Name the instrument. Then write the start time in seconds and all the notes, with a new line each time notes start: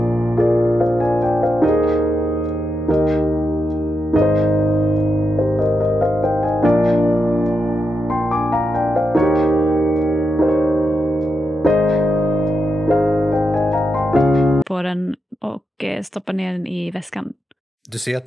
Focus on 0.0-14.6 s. grand piano
Already playing: A#1 A#2 F4 G#4 A#4 D5
0.37 F4 G#4 A#4 D5
0.80 C5 F5
1.00 D5 G#5
1.22 D5 G5
1.43 C5 F5
1.62 D#2 D#3 D#4 G4 A#4 D#5
1.69 G#4
2.88 D#2 D#3 D#4 G4 A#4 D#5
4.13 G#1 G#2 D#4 G#4 B4 D#5
4.22 C5
5.39 G4 C5
5.59 A#4 D#5
5.80 A#4 D#5
6.01 C5 F5
6.23 C5 G5
6.43 D#5 G#5
6.62 A#1 A#2 D4 F4 A#4 D5
8.10 G5 C6
8.31 G#5 D6
8.52 F5 A#5
8.74 D5 G5
8.96 C5 F5
9.15 D#2 D#3 D#4 F#4 A#4 C#5
9.22 G4
10.39 D#4 G4 A#4 C5
10.48 C#5
11.64 G#1 G#2 D#4 G#4 C5 D#5
12.88 D#4 G#4 C5 F5
13.32 C5 G5
13.54 D#5 G#5
13.73 F5 A#5
13.94 G5 C6
14.13 C#2 C#3 F4 G#4 C#5 F5